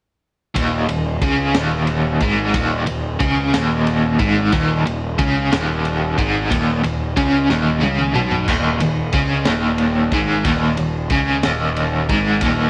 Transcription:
0.55 picked electric bass D#1, overdriven electric guitar D#2, kick, ride
0.89 picked electric bass D#1, overdriven electric guitar D#2, ride
1.22 picked electric bass C#2, overdriven electric guitar C#3, kick, ride
1.54 picked electric bass D#1, overdriven electric guitar D#2, snare, ride
1.87 ride
2.20 picked electric bass G#1, overdriven electric guitar G#2, kick, ride
2.54 picked electric bass D#1, overdriven electric guitar D#2, kick, ride
2.86 picked electric bass D#1, overdriven electric guitar D#2, ride
3.20 picked electric bass C#2, overdriven electric guitar C#3, kick, ride
3.54 picked electric bass D#1, overdriven electric guitar D#2, snare, ride
3.87 ride
4.19 picked electric bass G#1, overdriven electric guitar G#2, kick, ride
4.52 picked electric bass D#1, overdriven electric guitar D#2, kick, ride
4.85 picked electric bass D#1, overdriven electric guitar D#2, ride
5.18 picked electric bass C#2, overdriven electric guitar C#3, kick, ride
5.51 picked electric bass D#1, overdriven electric guitar D#2, snare, ride
5.85 ride
6.18 picked electric bass G#1, overdriven electric guitar G#2, kick, ride
6.50 picked electric bass D#1, overdriven electric guitar D#2, kick, ride
6.83 picked electric bass D#1, overdriven electric guitar D#2, ride
7.16 picked electric bass C#2, overdriven electric guitar C#3, kick, ride
7.49 picked electric bass D#1, overdriven electric guitar D#2, snare
7.81 picked electric bass C#2, overdriven electric guitar C#3, high tom
7.99 mid tom
8.15 picked electric bass B1, overdriven electric guitar B2, mid tom
8.31 floor tom
8.48 picked electric bass D#1, overdriven electric guitar D#2, kick, splash, crash
8.80 picked electric bass D#1, overdriven electric guitar D#2, ride
9.13 picked electric bass C#2, overdriven electric guitar C#3, kick, ride
9.45 picked electric bass D#1, overdriven electric guitar D#2, snare, ride
9.78 ride
10.12 picked electric bass G#1, overdriven electric guitar G#2, kick, ride
10.45 picked electric bass D#1, overdriven electric guitar D#2, kick, ride
10.77 picked electric bass D#1, overdriven electric guitar D#2, ride
11.10 picked electric bass C#2, overdriven electric guitar C#3, kick, ride
11.43 picked electric bass D#1, overdriven electric guitar D#2, snare, ride
11.76 ride
12.09 picked electric bass G#1, overdriven electric guitar G#2, kick, ride
12.41 picked electric bass D#1, overdriven electric guitar D#2, kick, ride

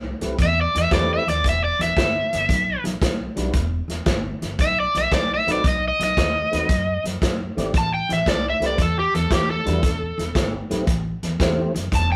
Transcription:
Already playing: upright bass C2
0.21 upright bass C2, tonewheel organ A3 C4 E4 G4 B4, snare, closed hi-hat
0.38 upright bass E2, kick, snare, closed hi-hat
0.43 electric slide guitar E5
0.61 electric slide guitar D5
0.75 upright bass E2, electric slide guitar E5, snare, closed hi-hat
0.91 upright bass E2, tonewheel organ A3 C4 E4 G4 B4, electric slide guitar D5, kick, snare, closed hi-hat
1.13 electric slide guitar E5
1.27 upright bass D#2, electric slide guitar D5, snare, closed hi-hat
1.44 upright bass E1, kick, snare, closed hi-hat
1.49 electric slide guitar E5
1.64 electric slide guitar D5
1.79 upright bass E1, electric slide guitar E5, snare, closed hi-hat
1.97 upright bass G1, kick, snare, closed hi-hat
2.33 upright bass G1, snare, closed hi-hat
2.49 upright bass B1, kick, snare, closed hi-hat
2.84 upright bass B1, snare, closed hi-hat
3.02 upright bass B1, kick, snare, closed hi-hat
3.36 upright bass B1, tonewheel organ G3 D4 E4 F#4 B4, snare, closed hi-hat
3.53 upright bass E1, kick, snare, closed hi-hat
3.88 upright bass E1, snare, closed hi-hat
4.06 upright bass G1, kick, snare, closed hi-hat
4.42 upright bass G1, snare, closed hi-hat
4.59 upright bass B1, electric slide guitar E5, kick, snare, closed hi-hat
4.80 electric slide guitar D5
4.95 upright bass B1, electric slide guitar E5, snare, closed hi-hat
5.12 upright bass B1, electric slide guitar D5, kick, snare, closed hi-hat
5.34 electric slide guitar E5
5.47 upright bass B1, tonewheel organ A3 C4 D#4 F#4 B4, snare, closed hi-hat
5.52 electric slide guitar D5
5.64 upright bass B1, electric slide guitar D#5, kick, snare, closed hi-hat
5.88 electric slide guitar D#5
5.99 upright bass B1, snare, closed hi-hat
6.04 electric slide guitar D#5
6.17 upright bass D#2, kick, snare, closed hi-hat
6.51 upright bass D#2, tonewheel organ A3 C4 D#4 F#4 B4, snare, closed hi-hat
6.69 upright bass F#2, kick, snare, closed hi-hat
7.04 upright bass F#2, snare, closed hi-hat
7.22 upright bass F#2, kick, snare, closed hi-hat
7.57 upright bass G#1, tonewheel organ A3 C4 E4 G4 D5, snare, closed hi-hat
7.73 upright bass A1, kick, snare, closed hi-hat
7.78 electric slide guitar A5
7.94 electric slide guitar G5
8.09 upright bass A1, electric slide guitar E5, snare, closed hi-hat
8.26 upright bass C2, electric slide guitar D5, kick, snare, closed hi-hat
8.50 electric slide guitar E5
8.60 upright bass C2, tonewheel organ A3 C4 E4 G4 B4, snare, closed hi-hat
8.66 electric slide guitar D5
8.78 upright bass E2, kick, snare, closed hi-hat
8.82 electric slide guitar A4
8.99 electric slide guitar G4
9.15 upright bass E2, electric slide guitar A4, snare, closed hi-hat
9.31 upright bass E2, electric slide guitar G4, kick, snare, closed hi-hat
9.51 electric slide guitar A4
9.65 upright bass E2, tonewheel organ G3 D4 E4 F#4 B4, snare, closed hi-hat
9.83 upright bass E1, kick, snare, closed hi-hat
10.18 upright bass E1, snare, closed hi-hat
10.35 upright bass G1, kick, snare, closed hi-hat
10.70 upright bass B1, tonewheel organ A3 C4 E4 G4 B4, snare, closed hi-hat
10.87 upright bass A1, kick, snare, closed hi-hat
11.23 upright bass E2, snare, closed hi-hat
11.39 upright bass E2, tonewheel organ A3 C4 E4 G4 C5, kick, snare, closed hi-hat
11.74 upright bass F#1, snare, closed hi-hat
11.92 upright bass E1, electric slide guitar A5, kick, snare, closed hi-hat
12.12 electric slide guitar G5

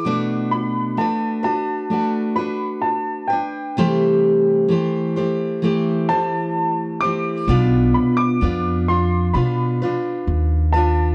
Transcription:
Already playing: upright piano D6
0.05 steel-string acoustic guitar B2 A3 D4 F#4 B4
0.51 upright piano B5
0.97 steel-string acoustic guitar A3 D4 F#4 B4, upright piano A5
1.43 steel-string acoustic guitar D4 F#4 B4, upright piano A5
1.90 steel-string acoustic guitar A3 D4 F#4 B4
2.36 steel-string acoustic guitar D4 F#4 B4, upright piano B5
2.82 upright piano A5
3.28 steel-string acoustic guitar B4, upright piano G5
3.33 steel-string acoustic guitar D4
3.77 steel-string acoustic guitar C3 E3 G3 A3 G4 C5
4.69 steel-string acoustic guitar E3 A3 G4 C5
5.16 steel-string acoustic guitar E3 A3 G4 C5
5.62 steel-string acoustic guitar E3 A3 G4 C5
6.09 steel-string acoustic guitar E3 A3 G4 C5, upright piano A5
7.01 steel-string acoustic guitar A3 G4 C5, upright piano D6
7.05 steel-string acoustic guitar E3
7.48 upright bass B1, steel-string acoustic guitar B2 B3 D4 F4 B4
7.94 upright piano B5
8.17 upright piano D6
8.41 upright bass F2, steel-string acoustic guitar B3 D4 F4 B4
8.88 steel-string acoustic guitar D4 F4, upright piano C6
9.33 upright bass B2, steel-string acoustic guitar B3 D4 F4 B4, upright piano B5
9.82 steel-string acoustic guitar D4 F4 B4
10.27 upright bass D#2
10.73 steel-string acoustic guitar F4 B4, upright piano A5
10.77 steel-string acoustic guitar D4

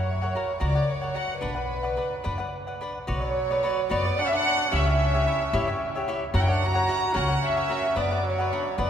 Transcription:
Already playing: upright bass F#2, cavaquinho A#4 C#5 F#5, violin section C#5
0.22 cavaquinho A#4 C#5 F#5
0.35 cavaquinho F#4 A#4 C#5 F#5
0.60 upright bass C#2, cavaquinho F#4 A#4 C#5 F#5, violin section D5
0.75 cavaquinho A#4 C#5 F#5
0.89 violin section C#5
1.02 cavaquinho A#4 C#5 F#5
1.14 cavaquinho F#4 A#4 C#5 F#5, violin section F#5
1.40 upright bass B1, cavaquinho D4 B4 D5 F#5, violin section B4
1.55 cavaquinho B4 D5 F#5
1.83 cavaquinho B4 D5 F#5
1.96 cavaquinho D4 B4 D5 F#5
2.24 upright bass F#2, cavaquinho D4 B4 D5 F#5
2.38 cavaquinho B4 D5 F#5
2.67 cavaquinho B4 D5 F#5
2.81 cavaquinho D4 B4 D5 F#5
3.07 upright bass B1, trumpet F#3, cavaquinho F#4 B4 C#5 D5, violin section C#5
3.21 cavaquinho B4 C#5 D5
3.50 cavaquinho B4 C#5 D5
3.63 cavaquinho F#4 B4 C#5 D5
3.90 upright bass F#2, trumpet B3, cavaquinho F#4 B4 C#5 D5, violin section D5
4.05 cavaquinho B4 C#5 D5
4.19 trumpet D4, violin section F#5
4.25 trumpet C#4, violin section E5
4.32 trumpet D4, cavaquinho B4 C#5 D5, violin section F#5
4.45 cavaquinho F#4 B4 C#5 D5
4.69 trumpet C#4, cavaquinho E4 G4 C#5
4.73 upright bass C#2, cavaquinho E5, violin section E5
4.86 cavaquinho G4 C#5 E5
5.13 cavaquinho G4 C#5 E5
5.26 cavaquinho E4 G4 C#5 E5
5.53 upright bass G2, cavaquinho E4 G4 C#5 E5
5.67 cavaquinho G4 C#5 E5
5.95 cavaquinho G4 C#5 E5
6.08 cavaquinho E4 G4 C#5 E5
6.34 upright bass F#2, trumpet C#4, cavaquinho F#4 A#4 C#5 F#5, violin section F#5
6.38 trumpet E4, violin section G5
6.45 trumpet D4, cavaquinho A#4 C#5 F#5
6.51 violin section F#5
6.62 trumpet F#4, violin section A#5
6.74 cavaquinho A#4 C#5 F#5
6.88 cavaquinho F#4 A#4 C#5 F#5
7.13 upright bass C#2, trumpet C#4, cavaquinho F#4 A#4 C#5 F#5, violin section F#5
7.28 cavaquinho A#4 C#5 F#5
7.42 trumpet C#4, violin section E5
7.56 cavaquinho A#4 C#5 F#5
7.69 cavaquinho F#4 A#4 C#5 F#5
7.96 upright bass F#2, trumpet B3, cavaquinho D4 B4 D5 F#5, violin section D5
8.11 cavaquinho B4 D5 F#5
8.22 trumpet F#3
8.28 violin section C#5
8.38 cavaquinho B4 D5 F#5
8.53 cavaquinho D4 B4 D5 F#5
8.78 upright bass F#2, trumpet B3, cavaquinho D4 B4 D5 F#5, violin section D5

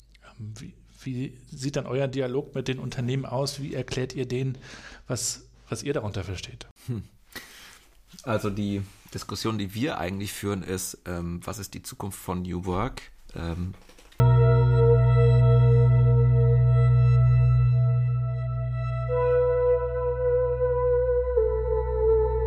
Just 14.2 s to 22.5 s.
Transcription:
Already playing: synth drone B1 B2, soft synth lead A#4, synth texture E5
17.67 synth drone B1 B2
19.08 soft synth lead B4
19.54 soft synth lead B4
21.37 soft synth lead A4

